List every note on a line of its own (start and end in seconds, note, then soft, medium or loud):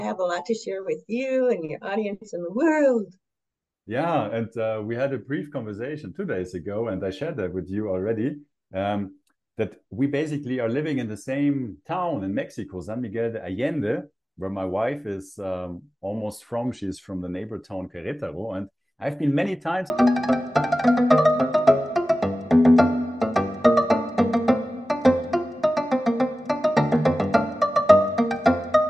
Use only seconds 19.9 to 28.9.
19.99 20.17 B2 medium
19.99 20.54 G4 medium
19.99 20.07 G5 soft
20.07 20.15 G#5 medium
20.16 20.24 G5 medium
20.24 20.32 G#5 medium
20.29 20.46 C3 medium
20.33 20.56 G5 medium
20.56 21.11 D3 medium
20.56 20.74 D4 medium
20.56 20.64 F5 soft
20.64 20.72 G5 medium
20.72 20.80 F5 medium
20.80 20.88 G5 medium
20.84 20.96 B3 medium
20.84 21.11 F5 medium
20.97 21.12 B3 medium
21.11 21.29 D#3 medium
21.11 21.53 C4 medium
21.11 21.18 D#5 medium
21.18 21.26 D5 medium
21.25 21.67 D#5 medium
21.40 21.57 C3 medium
21.54 21.68 D#4 medium
21.67 22.22 C#3 medium
21.67 21.85 E4 medium
21.67 22.76 E5 medium
21.96 22.10 F4 medium
22.10 22.77 E4 medium
22.23 22.40 G2 medium
22.51 22.64 E2 medium
22.65 22.79 E2 medium
22.79 23.20 F2 medium
22.79 23.33 D4 medium
22.79 23.34 F5 medium
23.22 23.35 A2 medium
23.36 23.53 G2 medium
23.36 23.90 G4 medium
23.36 23.54 G5 medium
23.65 23.82 A#2 medium
23.65 23.78 D#5 medium
23.77 25.01 D5 medium
23.90 24.08 A2 medium
23.90 24.08 D4 medium
24.18 24.36 G2 medium
24.18 24.32 A#3 medium
24.34 24.47 A#3 medium
24.48 25.03 A2 medium
24.48 24.89 C4 medium
24.90 25.04 D4 medium
25.05 26.45 F2 medium
25.05 25.23 C4 medium
25.05 26.45 C5 medium
25.33 25.51 F4 medium
25.64 25.77 D#4 medium
25.77 25.91 D4 medium
25.92 26.05 C4 medium
26.06 26.20 A#3 medium
26.20 26.38 C4 medium
26.50 26.63 D4 medium
26.64 26.78 D#4 medium
26.77 26.91 D2 medium
26.77 26.95 D4 medium
26.77 27.32 A#5 loud
26.92 27.06 D#2 medium
27.05 27.20 F2 medium
27.05 27.23 C4 medium
27.20 27.34 G2 medium
27.34 27.89 A2 medium
27.34 27.89 D4 medium
27.34 27.52 F5 medium
27.62 27.75 D5 medium
27.76 27.90 D5 medium
27.89 28.44 G2 medium
27.89 28.07 D#4 medium
27.89 28.30 D#5 loud
28.18 28.36 A#3 medium
28.31 28.45 G5 medium
28.46 28.89 F2 medium
28.46 28.89 C4 medium
28.46 28.63 F5 medium
28.74 28.89 D#5 medium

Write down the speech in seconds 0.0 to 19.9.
have a lot to share with you and your audience in the world. Yeah, and uh, we had a brief conversation two days ago, and I shared that with you already. Um, that we basically are living in the same town in Mexico, San Miguel de Allende, where my wife is um, almost from. She's from the neighbor town Querétaro. And I've been many times